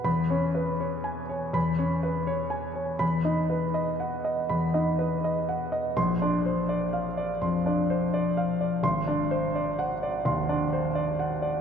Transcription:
<<
  \new Staff \with { instrumentName = "Grand piano" } { \time 4/4 \key b \major \tempo 4 = 83 << { b''8 r4. b''8 r4. | b''8 r2. r8 | bis''8 r2. r8 | bis''8 r2. r8 | } \\ { \tuplet 3/2 { r8 cis''8 b'8 cis''8 gis''8 cis''8 r8 cis''8 b'8 cis''8 gis''8 cis''8 } | \tuplet 3/2 { r8 dis''8 b'8 dis''8 fis''8 dis''8 b''8 dis''8 b'8 dis''8 fis''8 dis''8 } | \tuplet 3/2 { r8 d''8 bis'8 d''8 eis''8 d''8 bis''8 d''8 bis'8 d''8 eis''8 d''8 } | \tuplet 3/2 { r8 d''8 bis'8 d''8 fis''8 d''8 bis''8 d''8 bis'8 d''8 fis''8 d''8 } | } >> }
  \new Staff \with { instrumentName = "Grand piano" } { \clef bass \time 4/4 \key b \major \tuplet 3/2 { e,8 cis'4 } r4 \tuplet 3/2 { e,8 cis'4 } r4 | \tuplet 3/2 { e,8 dis'4 } r4 \tuplet 3/2 { e,8 dis'4 } r4 | \tuplet 3/2 { ais,,8 d'4 } r4 \tuplet 3/2 { eis,8 d'4 } r4 | \tuplet 3/2 { gis,,8 d'4 } r4 \tuplet 3/2 { dis,8 d'4 } r4 | }
>>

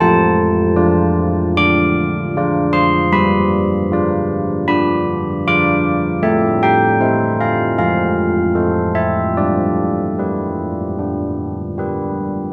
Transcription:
\new Staff \with { instrumentName = "Church bells" } { \time 4/4 \key g \mixolydian \tempo 4 = 77 << { a''2 d'''4. c'''8 | b''2 b''4 d'''4 | e''8 g''4 f''8 f''4. e''8 | d''2.~ d''8 r8 | } \\ { f4 <f' d''>4 d'4 <f' d''>4 | g4 <f' d''>4 d'4 <f' d''>4 | a4 <e' c''>4 f4 <a' c''>4 | g4 <g' b'>4 d'4 <g' b'>4 | } >> }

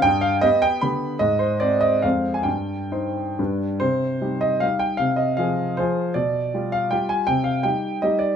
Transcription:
\new Staff \with { instrumentName = "Grand piano" } { \time 3/4 \key c \minor \tempo 4 = 153 << { g''8 f''8 ees''8 g''8 b''4 | ees''8 c''8 d''8 ees''8 f''8. aes''16 | g''2~ g''8 r8 | c''4. ees''8 f''8 g''8 |
f''8 ees''8 f''4 c''4 | d''4. f''8 g''8 aes''8 | g''8 f''8 g''4 ees''8 d''8 | } \\ { g,4 <b g'>4 <d b g'>4 | aes,4 <c' c''>4 <f, aes c' c''>4 | g,4 <ees' c''>4 <g, g d' b'>4 | c4 <g ees' g'>4 <g ees' g'>4 |
c4 <f f' aes'>4 <f f' aes'>4 | b,4 <g f' g'>4 <g f' g'>4 | c4 <g ees' g'>4 <g ees' g'>4 | } >> }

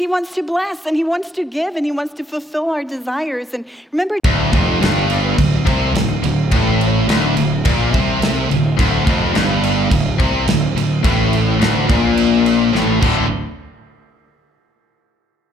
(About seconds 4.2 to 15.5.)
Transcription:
<<
  \new Staff \with { instrumentName = "Distorted electric guitar" } { \clef bass \time 4/4 \key d \minor \tempo 4 = 106 d,8 f,8 g,4 d,8 c8 d,8 d,8 | a,4 d,8 d,8 bes,8 c4 d,8 | d,8 f,8 g,4 d,8 c8 d,8 d,8 | a,4 d,8 bes,4. a,8 <d, a, d>8 |
r1 | }
  \new Staff \with { instrumentName = "Distorted electric guitar" } { \clef bass \time 4/4 \key d \minor d,8 f,8 g,4 d,8 c8 d,8 d,8 | a,4 d,8 d,8 bes,8 c4 d,8 | d,8 f,8 g,4 d,8 c8 d,8 d,8 | a,4 d,8 bes,4. a,8 <d, a, d>8 |
r1 | }
  \new Staff \with { instrumentName = "Picked electric bass" } { \clef bass \time 4/4 \key d \minor d,,8 f,,8 g,,4 d,,8 c,8 d,,8 d,,8 | a,,4 d,,8 d,,8 bes,,8 c,4 d,,8 | d,,8 f,,8 g,,4 d,,8 c,8 d,,8 d,,8 | a,,4 d,,8 bes,,4. a,,8 d,,8 |
r1 | }
  \new DrumStaff \with { instrumentName = "Drums" } \drummode { \time 4/4 <cymc bd>8 <cymc bd>8 <cymc sn>8 cymc8 <cymc bd>8 <cymc bd>8 <cymc sn>8 cymc8 | <cymc bd>8 cymc8 <cymc sn>8 cymc8 <cymc bd>8 <cymc bd>8 <cymc sn>8 cymc8 | <cymc bd>8 <cymc bd>8 <cymc sn>8 cymc8 <cymc bd>8 <cymc bd>8 <cymc sn>8 cymc8 | <cymc bd>8 cymc8 <cymc sn>8 <cymc bd>8 cymc8 cymc8 sn8 <cymc bd>8 |
r4 r4 r4 r4 | }
>>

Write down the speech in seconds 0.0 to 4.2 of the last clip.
he wants to bless and he wants to give and he wants to fulfill our desires. And remember